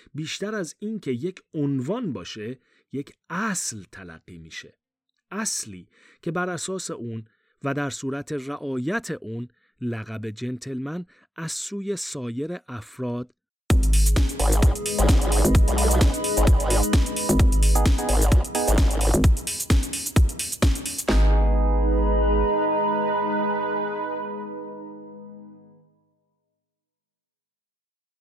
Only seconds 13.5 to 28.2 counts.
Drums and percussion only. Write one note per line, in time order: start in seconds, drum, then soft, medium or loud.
13.70 kick loud
13.70 closed hi-hat medium
13.70 shaker medium
13.83 closed hi-hat medium
13.83 shaker soft
13.93 open hi-hat loud
14.06 closed hi-hat soft
14.06 shaker medium
14.16 kick loud
14.16 snare loud
14.16 closed hi-hat medium
14.16 shaker medium
14.29 closed hi-hat medium
14.29 shaker soft
14.39 open hi-hat medium
14.52 closed hi-hat soft
14.52 shaker medium
14.62 kick loud
14.62 closed hi-hat medium
14.62 shaker medium
14.75 closed hi-hat medium
14.75 shaker soft
14.86 open hi-hat loud
14.99 closed hi-hat soft
14.99 shaker medium
15.09 kick loud
15.09 snare loud
15.09 closed hi-hat medium
15.09 shaker medium
15.22 closed hi-hat medium
15.22 shaker soft
15.32 open hi-hat medium
15.45 closed hi-hat soft
15.45 shaker medium
15.55 kick loud
15.55 closed hi-hat medium
15.55 shaker medium
15.68 closed hi-hat medium
15.68 shaker soft
15.78 open hi-hat loud
15.91 closed hi-hat soft
15.91 shaker medium
16.01 kick loud
16.01 snare loud
16.01 closed hi-hat medium
16.01 shaker medium
16.14 closed hi-hat medium
16.14 shaker soft
16.24 open hi-hat medium
16.37 closed hi-hat soft
16.37 shaker medium
16.47 kick loud
16.47 closed hi-hat medium
16.47 shaker medium
16.60 closed hi-hat medium
16.60 shaker soft
16.70 open hi-hat loud
16.83 closed hi-hat soft
16.83 shaker medium
16.93 kick loud
16.93 snare loud
16.93 closed hi-hat medium
16.93 shaker medium
17.06 closed hi-hat medium
17.06 shaker soft
17.16 open hi-hat medium
17.29 closed hi-hat soft
17.29 shaker medium
17.39 kick loud
17.39 closed hi-hat medium
17.39 shaker medium
17.52 closed hi-hat medium
17.52 shaker soft
17.63 open hi-hat loud
17.75 closed hi-hat soft
17.75 shaker medium
17.86 kick loud
17.86 snare loud
17.86 closed hi-hat medium
17.86 shaker soft
17.98 closed hi-hat medium
17.98 shaker soft
18.09 open hi-hat loud
18.21 closed hi-hat soft
18.21 shaker medium
18.32 kick loud
18.32 closed hi-hat medium
18.32 shaker medium
18.44 closed hi-hat medium
18.44 shaker soft
18.55 open hi-hat loud
18.68 closed hi-hat soft
18.68 shaker medium
18.78 kick loud
18.78 snare loud
18.78 closed hi-hat medium
18.78 shaker medium
18.91 closed hi-hat medium
18.91 shaker soft
19.01 open hi-hat loud
19.14 closed hi-hat soft
19.14 shaker medium
19.24 kick loud
19.24 closed hi-hat medium
19.24 shaker medium
19.37 closed hi-hat medium
19.37 shaker soft
19.47 open hi-hat loud
19.60 closed hi-hat soft
19.60 shaker medium
19.70 kick loud
19.70 snare loud
19.70 closed hi-hat medium
19.70 shaker medium
19.83 closed hi-hat medium
19.83 shaker soft
19.93 open hi-hat medium
20.06 closed hi-hat soft
20.06 shaker medium
20.16 kick loud
20.16 closed hi-hat medium
20.16 shaker medium
20.29 closed hi-hat soft
20.29 shaker soft
20.39 open hi-hat loud
20.52 closed hi-hat soft
20.52 shaker medium
20.62 kick loud
20.62 snare loud
20.62 closed hi-hat medium
20.62 shaker medium
20.75 closed hi-hat soft
20.75 shaker soft
20.86 open hi-hat loud
20.98 closed hi-hat soft
20.98 shaker medium
21.09 snare loud